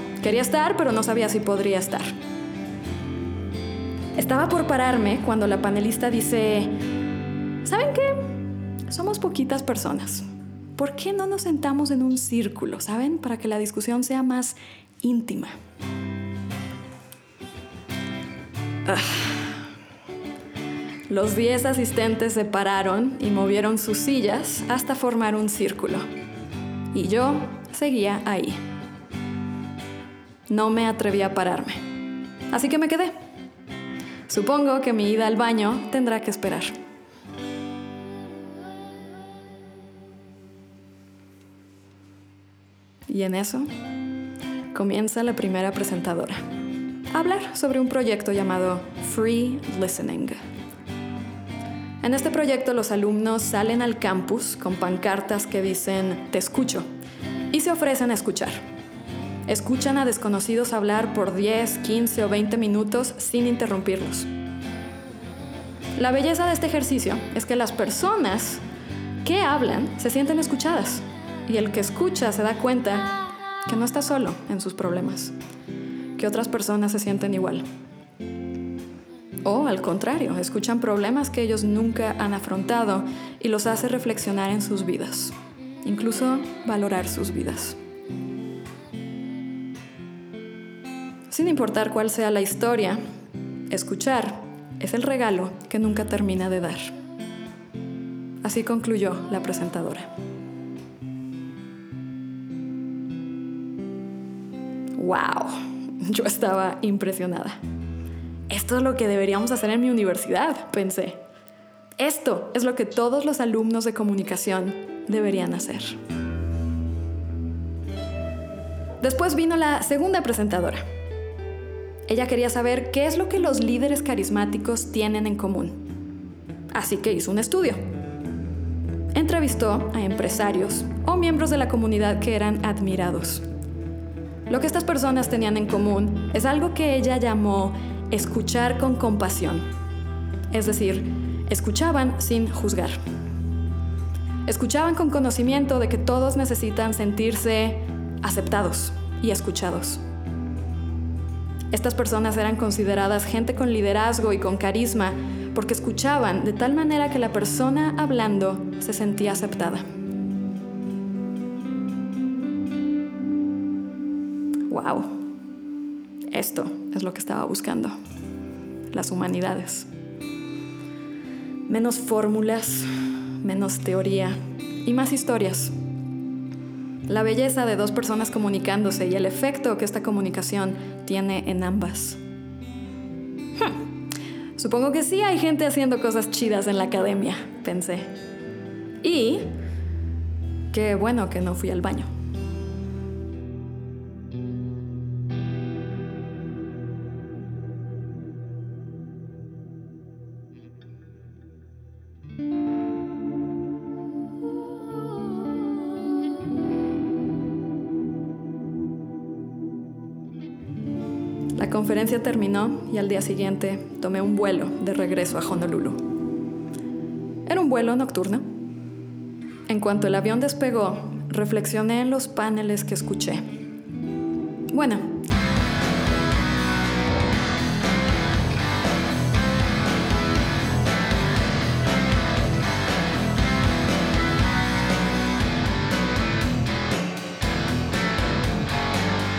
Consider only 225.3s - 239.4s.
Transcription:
Already playing: E4 B4 E5
225.31 C2 C3 G3 C4, kick, open hi-hat
225.56 E1 E2 B2 E3, kick, open hi-hat
225.81 snare, open hi-hat
226.06 E2 E3 B3 E4, kick, open hi-hat
226.32 B1 B2 F#3 B3 F#4 C#5, kick, open hi-hat
226.57 open hi-hat
226.83 snare
227.07 mid tom
227.20 kick
227.32 E1 E2 B2 E3 E4 B4 F#5, kick, crash
227.57 E1 E2 B2, open hi-hat
227.83 C2 C3 G3 C4, snare, open hi-hat
228.08 E1 E2 B2 E3, kick, open hi-hat
228.34 E1 E2 B2, kick, open hi-hat
228.58 G1 G2 D3 G3, open hi-hat
228.83 E1 E2 B2 E3, snare, open hi-hat
229.08 E1 E2 B2, open hi-hat
229.34 C2 C3 G3 C4, kick, open hi-hat
229.60 E1 E2 B2 E3, kick, open hi-hat
229.86 snare, open hi-hat
230.10 E2 E3 B3 E4, kick, snare, open hi-hat
230.35 E1 E2 B2 E3, kick, open hi-hat
230.60 E1 E2 B2, open hi-hat
230.85 A1 A2 E3 A3, snare, open hi-hat
231.10 G1 G2 D3 G3, kick, open hi-hat
231.35 E1 E2 B2 E3 E5, kick, crash
231.62 E1 E2 B2, open hi-hat
231.86 C2 C3 G3 C4, snare, open hi-hat
232.12 E1 E2 B2 E3, kick, open hi-hat
232.37 E1 E2 B2, kick, open hi-hat
232.62 G1 G2 D3 G3, open hi-hat
232.87 E1 E2 B2 E3, snare, open hi-hat
233.13 E1 E2 B2, open hi-hat
233.38 C2 C3 G3 C4, kick, open hi-hat
233.62 E1 E2 B2 E3, kick, open hi-hat
233.88 snare, open hi-hat
234.13 E2 E3 B3 E4, kick, open hi-hat
234.39 B1 B2 F#3 B3 F#4 C#5, kick, open hi-hat
234.64 open hi-hat
234.90 snare, open hi-hat
235.15 open hi-hat
235.39 E1 E2 B2 E3, kick, ride
235.65 G1 G2 D3 G3, kick, ride
235.90 B1 B2 F#3 B3, snare, ride
236.16 A1 A2 E3 A3, kick, ride
236.41 E1 E2 B2, kick, ride
236.66 E1 E2 B2 E3, ride
236.91 snare, ride
237.17 ride
237.42 E1 E2 B2 E3, kick, ride
237.68 E1 E2 B2, ride
237.93 A1 A2 E3 A3, snare, ride
238.18 E1 E2 B2 E3, kick, ride
238.43 E1 E2 B2, kick, ride
238.69 F#1 F#2 C#3 F#3, ride
238.94 G1 G2 D3 G3, snare, ride
239.19 ride

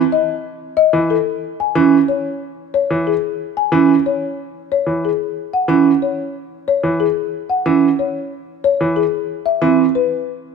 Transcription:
0.12 D#5
0.77 D#5
0.93 E3
1.10 A4
1.60 G#5
1.75 E3 C#4
2.08 C#5
2.74 C#5
2.91 E3
3.07 G#4
3.57 G#5
3.72 E3 C#4
4.06 C#5
4.72 C#5
4.87 E3
5.05 G#4
5.54 F#5
5.68 E3 C#4
6.02 C#5
6.68 C#5
6.83 E3
7.00 G#4
7.50 F#5
7.66 E3 C#4
7.99 C#5
8.64 C#5
8.81 E3
8.96 G#4
9.46 E5
9.62 E3 C4
9.95 B4

